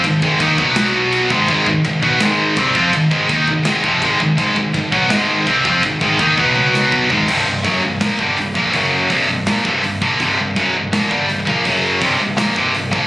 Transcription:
<<
  \new Staff \with { instrumentName = "Distorted electric guitar" } { \clef bass \time 4/4 \key c \minor \tempo 4 = 165 <aes, ees>8 <aes, ees aes>8 <ees bes ees'>8 <b, fis b>2 <aes, ees aes>8 | <aes, ees aes>8 <aes, ees>8 <aes, ees>8 <b, fis b>8 <aes, ees aes>4 <c g c'>8 <f c' f'>8 | <aes, ees>8 <aes, ees aes>8 <ees bes ees'>8 <aes, ees>8 <aes, ees aes>8 <f, c f>8 <aes, ees aes>8 <aes, ees>8 | <aes, ees aes>8 <aes, ees>8 <aes, ees>8 <b, fis b>8 <aes, ees aes>4 <c g c'>8 <f c' f'>8 |
<aes, ees>8 <aes, ees aes>8 <ees bes ees'>8 <b, fis b>2 <aes, ees aes>8 | <c, g, c>8 <c, g,>8 <fis, des fis>8 <c, g,>8 <bes, f bes>8 <g, d g>8 <c, g,>8 <bes, f bes>8 | <fis, cis fis>4 <c, g, c>8 <c, g,>8 <bes, f bes>8 <c, g, c>8 <c, g,>8 <bes, f bes>8 | <c, g, c>8 <c, g,>8 <fis, des fis>8 <c, g,>8 <bes, f bes>8 <g, d g>8 <c, g,>8 <bes, f bes>8 |
<fis, cis fis>4 <c, g, c>8 <c, g,>8 <bes, f bes>8 <c, g, c>8 <c, g,>8 <bes, f bes>8 | }
  \new Staff \with { instrumentName = "Picked electric bass" } { \clef bass \time 4/4 \key c \minor aes,,8 aes,,8 ees,8 b,,2 aes,,8 | aes,,8 aes,,8 aes,,8 b,,8 aes,,4 c,8 f,8 | aes,,8 aes,,8 ees,8 aes,,8 aes,,8 f,,8 aes,,8 aes,,8 | aes,,8 aes,,8 aes,,8 b,,8 aes,,4 c,8 f,8 |
aes,,8 aes,,8 ees,8 b,,2 aes,,8 | c,,8 c,,8 fis,,8 c,,8 bes,,8 g,,8 c,,8 bes,,8 | fis,,4 c,,8 c,,8 bes,,8 c,,8 c,,8 bes,,8 | c,,8 c,,8 fis,,8 c,,8 bes,,8 g,,8 c,,8 bes,,8 |
fis,,4 c,,8 c,,8 bes,,8 c,,8 c,,8 bes,,8 | }
  \new DrumStaff \with { instrumentName = "Drums" } \drummode { \time 4/4 <cymc bd>8 bd8 <cymc bd>8 bd8 <cymc sn>4 cymc8 bd8 | <cymc bd>8 bd8 <cymc bd>8 bd8 <cymc sn>4 <cymc bd>8 bd8 | <cymc bd>8 bd8 <cymc bd>8 bd8 <cymc sn>8 bd8 <cymc bd>8 bd8 | <cymc bd>8 bd8 <cymc bd>8 bd8 <cymc sn>4 <cymc bd>8 bd8 |
<cymc bd>8 bd8 <cymc bd>8 bd8 tommh8 sn8 bd8 tomfh8 | <cymc bd>4 <hho bd>4 <hho sn>8 bd8 hho8 bd8 | <hho bd>4 <hho bd>4 <hho sn>8 bd8 hho8 bd8 | <hho bd>4 <hho bd>4 <hho sn>8 bd8 hho8 bd8 |
<hho bd>4 <hho bd>4 <hho sn>8 bd8 hho8 bd8 | }
>>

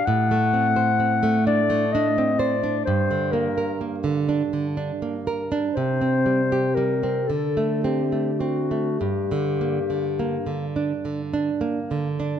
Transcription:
<<
  \new Staff \with { instrumentName = "Clarinet" } { \time 6/8 \key g \minor \tempo 4. = 40 fis''4. d''8 ees''8 d''8 | c''8 bes'8 r2 | c''4 bes'8 a'8 g'8 fis'8 | g'4. r4. | }
  \new Staff \with { instrumentName = "Nylon-string guitar" } { \time 6/8 \key g \minor a,16 a16 c'16 c''16 c'16 a16 d'16 a16 d'16 c'16 c''16 d'16 | g,16 d16 bes16 bes'16 bes16 d16 d'16 d16 d'16 bes16 bes'16 d'16 | c16 c'16 g16 g'16 g16 c'16 d16 a16 c'16 a16 c'16 a16 | g,16 d16 bes16 d16 bes16 d16 d'16 d16 d'16 bes16 d16 d'16 | }
>>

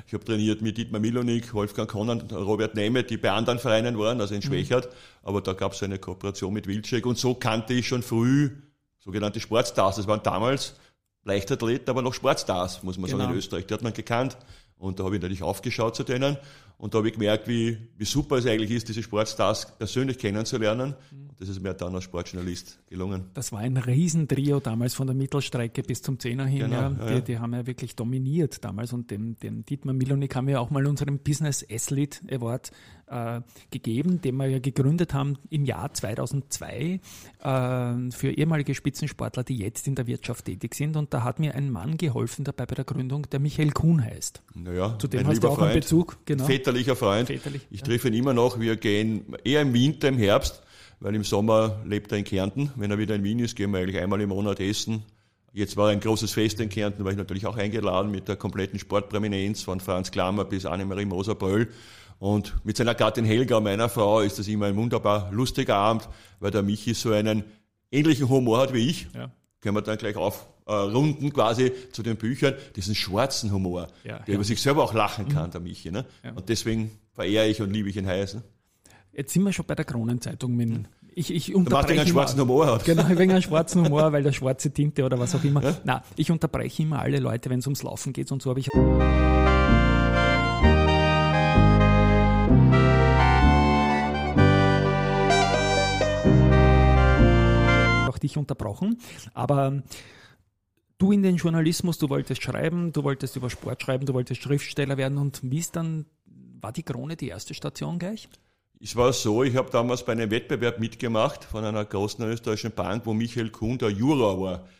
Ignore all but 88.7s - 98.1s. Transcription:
<<
  \new Staff \with { instrumentName = "Violin" } { \time 4/4 \key c \minor \tempo 4 = 128 r1 | r1 | r1 | r2 g''16 f''16 g''4 ees''8~ |
ees''16 r2. r8. | }
  \new Staff \with { instrumentName = "Bandoneon" } { \time 4/4 \key c \minor << { r8 ees''4 f''4. c'''4 | bes''8 bes''4 aes''4 ees''4 r8 | r8 e''4 c'''4. b''16 a''16 g''16 fis''16 | g''4 d''4 r2 |
r8 ees''4 f''4. c'''4 | } \\ { r8 g'4 <c'' d''>4. f''4 | <ees'' g''>8 <ees'' g''>4 <c'' ees''>4 <aes' c''>4. | r8 <g' bes'>4 <fis'' a''>2 r8 | <b' d''>4 <g' b'>2 r4 |
r8 g'4 <c'' d''>4. f''4 | } >> }
  \new Staff \with { instrumentName = "Hollow-body jazz guitar" } { \time 4/4 \key c \minor r1 | r1 | r1 | r2 f''8 ees''8 d''8 c''8~ |
c''16 r2. r8. | }
  \new Staff \with { instrumentName = "String section" } { \time 4/4 \key c \minor <ees' c''>2 <c' d' bes'>2 | <bes ees' g'>2 <c' ees' aes'>2 | <c' e' bes'>2 <d' fis' c''>2 | <d' g' b'>1 |
<ees' c''>2 <c' d' bes'>2 | }
  \new Staff \with { instrumentName = "Grand piano" } { \clef bass \time 4/4 \key c \minor <c, c ees g c' ees'>2 <bes,, bes, d bes c' f'>2 | <ees, ees g bes g'>2 <aes,, aes, ees aes c' aes'>2 | <c, c e bes c' g'>2 <d, d a c' fis'>2 | <g,, g, d g b g'>1 |
<c, c ees g c' ees'>2 <bes,, bes, d bes c' f'>2 | }
  \new Staff \with { instrumentName = "Upright bass" } { \clef bass \time 4/4 \key c \minor c,2 bes,,2 | ees,2 aes,,2 | c,2 d,2 | g,,1 |
c,2 bes,,2 | }
>>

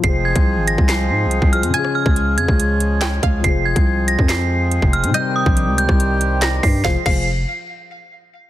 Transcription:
<<
  \new Staff \with { instrumentName = "Synth bell" } { \time 4/4 \key f \minor \tempo 4 = 141 c''''8 aes'''4 bes'''8 c''''4. f'''8 | aes'''8 f'''4 aes'''2~ aes'''8 | c''''8 aes'''4 bes'''8 c''''4. f'''8 | g'''8 ees'''4 g'''4. bes'''8 c''''8 |
c''''8 c''''8 r2. | }
  \new Staff \with { instrumentName = "Synth pluck" } { \time 4/4 \key f \minor r1 | aes''2 r4 g''8 f''8 | r1 | ees''2 r2 |
f''8 f''8 r2. | }
  \new Staff \with { instrumentName = "Grand piano" } { \time 4/4 \key f \minor <f f' aes' c''>2.~ <f f' aes' c''>8 <f f' aes' c''>8 | <des des' f' aes'>1 | <f f' aes' c''>1 | <c g ees' c''>1 |
<f f' aes' c''>8 <f f' aes' c''>8 r2. | }
  \new Staff \with { instrumentName = "Harmonium" } { \time 4/4 \key f \minor c'1 | des'1 | c'1~ | c'1 |
r1 | }
  \new Staff \with { instrumentName = "Harmonium" } { \clef bass \time 4/4 \key f \minor <f aes aes'>1~ | <f aes aes'>1~ | <f aes aes'>1 | <ees g g'>1 |
<f aes c' aes'>8 r2. r8 | }
  \new Staff \with { instrumentName = "808-style bass" } { \clef bass \time 4/4 \key f \minor f,,8. c,8 aes,,8 c,8. aes,16. c,16. c,8 f,16 | r8. des,8. f,16 des,4.~ des,16 des,8 | f,,8. c,4 f,4. f,,8 aes,16 | r8. bes,,8 des,8 c,4.~ c,16 g,8 |
f,,16 r16 f,,4 r2 r8 | }
  \new DrumStaff \with { instrumentName = "Drums" } \drummode { \time 4/4 <hh bd>8. <hh bd>16 r8 hh16 bd16 <hc hh sn>4 hh16 bd16 hh16 hh16 | hh16 ss8 bd16 hh8 hh16 bd16 hh8 hh8 <hc hh sn>8 <hh bd>8 | <hh bd>8. <hh bd>16 r8 hh16 bd16 <hc hh sn>4 hh16 bd16 hh16 hh16 | hh8. bd16 hh8 hh16 <bd ss>16 hh8 hh8 <hc hh sn>8 <hho bd>8 |
<bd sn>8 <cymc bd>8 r4 r4 r4 | }
>>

